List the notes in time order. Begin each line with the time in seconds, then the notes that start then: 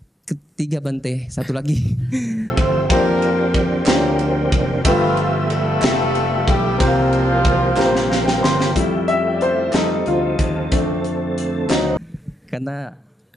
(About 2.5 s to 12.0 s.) Already playing: F3 A3 C4 E4 F4 G4 A4 C5 E5
2.57 G1 C4 C5, kick, ride
2.89 F2 F3 A#3 C4 D4 F4 G4 A#4 C5, kick, ride
2.96 D4
3.22 ride
3.54 kick, ride
3.86 D2 A#3 C#4 F4 G4 C5, snare, clap, ride
3.94 D4
4.19 ride
4.52 F1, kick, ride
4.84 G1 G2 F3 A3 B3 F4 G4 B4 E5, kick, ride
5.17 ride
5.50 A3 D4 F4 A4, ride
5.81 F1 A3 F4 G4 A4 E5, snare, clap, ride
6.15 ride
6.47 B1 G3 G4, kick, ride
6.78 C2 C3 F3 G3 A#3 C4 F4 G4 C5, kick, ride
7.13 ride
7.45 kick, ride
7.76 A#1 A#3 C4 F4 G4 A#4, snare, clap
7.86 C5
7.96 snare
8.10 F5, snare
8.26 G5, snare
8.43 G1 C6, snare
8.61 snare
8.75 F2 F3 G3 A3 E4 G4, kick, closed hi-hat
9.08 E5, closed hi-hat
9.34 D5
9.41 C5, closed hi-hat
9.73 F2 F3 G3 A3 C4 D#4 G4 A4, snare, clap, closed hi-hat
9.80 A4
10.06 D2 F4, closed hi-hat
10.39 D#2, kick, closed hi-hat
10.71 F2 D3 A3 C4 D4 A4, kick, closed hi-hat
11.04 closed hi-hat
11.38 closed hi-hat
11.69 D2 D3 D#3 F#3 C4 D#4 F#4, snare, clap, closed hi-hat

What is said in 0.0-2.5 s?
ketiga Bante satu lagi